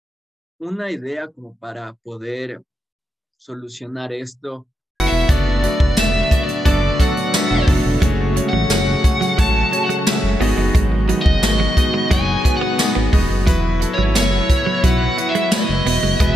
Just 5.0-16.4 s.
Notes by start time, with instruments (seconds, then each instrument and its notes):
Already playing: analog synth pad F#3 B3 E4, grand piano E4 F#4 A4 B4
5.07 lead electric guitar E5
5.12 analog synth bass E1
5.29 analog synth bass F#1, analog synth pad D3 F#3 A3 F#4, grand piano B3 D4 F#4 A4 D5, lead electric guitar D5, kick, closed hi-hat
5.63 grand piano B3 D4 F#4 A4 D5, closed hi-hat
5.80 analog synth bass F#1, kick
5.97 analog synth bass E1, grand piano B3 D4 F#4 A4 D5, lead electric guitar E5, snare, closed hi-hat, tambourine
6.31 grand piano B3 D4 F#4 A4 D5, kick, closed hi-hat
6.43 lead electric guitar D5
6.48 closed hi-hat
6.65 analog synth bass F#1, analog polysynth F#3 D4 A4, grand piano B3 D4 F#4 A4 D5, lead electric guitar D5, kick, closed hi-hat
6.99 analog polysynth F#3 D4 A4, grand piano B3 D4 F#4 A4 C#5, lead electric guitar F#5, kick, closed hi-hat
7.17 closed hi-hat
7.33 grand piano B3 D4 F#4 A4 E5, snare, closed hi-hat, tambourine
7.51 analog synth bass E1, analog polysynth F#3 D4 A4
7.67 analog synth bass F#1, analog polysynth F#3 D4 A4, grand piano B3 D4 F#4 A4 E5, kick, open hi-hat
7.85 analog synth bass E1
8.01 analog synth bass F#1, analog synth pad C#3 G#3, clean electric guitar F#3, grand piano A3 C#4 F#4 G#4 C#5, kick, closed hi-hat
8.36 grand piano A3 C#4 F#4 G#4 C#5, muted clean electric guitar stroke, closed hi-hat
8.49 lead electric guitar F#5
8.53 analog synth bass A1, clean electric guitar F#3
8.70 analog synth bass F#1, grand piano A3 C#4 F#4 G#4 C#5, clean electric guitar A3, lead electric guitar F#5, snare, closed hi-hat, tambourine
9.04 grand piano A3 C#4 F#4 G#4 C#5, muted clean electric guitar stroke, kick, closed hi-hat
9.21 clean electric guitar F#3, closed hi-hat
9.38 analog synth bass A1, clean electric guitar F#3, grand piano A3 C#4 F#4 G#4 C#5, lead electric guitar A5, kick, closed hi-hat
9.72 grand piano A3 C#4 F#4 G#4 C#5, muted clean electric guitar stroke, closed hi-hat
9.84 lead electric guitar F#5
9.89 clean electric guitar G#3, closed hi-hat
10.06 grand piano A3 C#4 F#4 G#4 E5, muted clean electric guitar stroke, snare, closed hi-hat, tambourine
10.23 analog synth bass F#1
10.40 analog synth bass G#1, analog synth pad D#3 B3, grand piano B3 D#4 F#4 G#4 D#5, clean electric guitar B3, open hi-hat
10.58 analog synth bass F#1, clean electric guitar G#3
10.75 analog synth bass G#1, clean electric guitar G#3, kick, closed hi-hat
10.92 muted clean electric guitar stroke
11.08 clean electric guitar F#3, grand piano B3 D#4 F#4 G#4 D#5, closed hi-hat
11.21 lead electric guitar D#5
11.26 analog synth bass F#1, kick
11.42 analog synth bass G#1, grand piano B3 D#4 F#4 G#4 D#5, lead electric guitar D#5, snare, closed hi-hat, tambourine
11.60 clean electric guitar F#3
11.76 grand piano B3 D#4 F#4 G#4 D#5, muted clean electric guitar stroke, kick, closed hi-hat
11.94 clean electric guitar G#3
12.10 analog synth bass F#1, clean electric guitar G#3, grand piano B3 D#4 F#4 G#4 C#5, lead electric guitar G#5, kick, closed hi-hat
12.44 grand piano B3 D#4 F#4 G#4 B4, muted clean electric guitar stroke, kick, closed hi-hat
12.57 lead electric guitar F#5
12.61 clean electric guitar B3
12.79 grand piano B3 D#4 F#4 G#4 D#5, muted clean electric guitar stroke, snare, closed hi-hat, tambourine
12.95 analog synth bass G#1, clean electric guitar B3
13.13 analog synth bass E1, clean electric guitar G#3, grand piano B3 D#4 F#4 G#4 D#5, kick, open hi-hat
13.30 analog synth bass F#1
13.46 analog synth bass E1, clean electric guitar F#3, grand piano E4 F#4 B4, analog synth pad E4, kick, closed hi-hat
13.81 grand piano E4 F#4 A4, muted clean electric guitar stroke, closed hi-hat
13.94 lead electric guitar C#5
13.98 analog synth bass G#1, clean electric guitar F#3
14.15 analog synth bass F#1, clean electric guitar B3, grand piano E4 F#4 A4, lead electric guitar C#5, snare, closed hi-hat, tambourine
14.49 grand piano E4 F#4 B4, muted clean electric guitar stroke, kick, closed hi-hat
14.66 clean electric guitar F#3
14.83 analog synth bass B1, clean electric guitar F#3, grand piano E4 F#4 B4, lead electric guitar F#5, kick, closed hi-hat
15.17 grand piano E4 F#4 B4, muted clean electric guitar stroke, closed hi-hat
15.30 lead electric guitar E5
15.35 clean electric guitar G#3, closed hi-hat
15.51 grand piano E4 F#4 B4, lead electric guitar D#5, muted clean electric guitar stroke, snare, closed hi-hat, tambourine
15.69 analog synth bass F#1
15.86 analog synth bass E1, clean electric guitar B3, grand piano E4 F#4 B4, open hi-hat
16.03 analog synth bass F#1, clean electric guitar G#3
16.20 analog synth bass E1, analog synth pad E3 G#3 F#4, grand piano G#3 B3 E4 F#4 B4, clean electric guitar G#3, lead electric guitar E5, kick, closed hi-hat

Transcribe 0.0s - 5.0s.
una idea como para poder solucionar esto,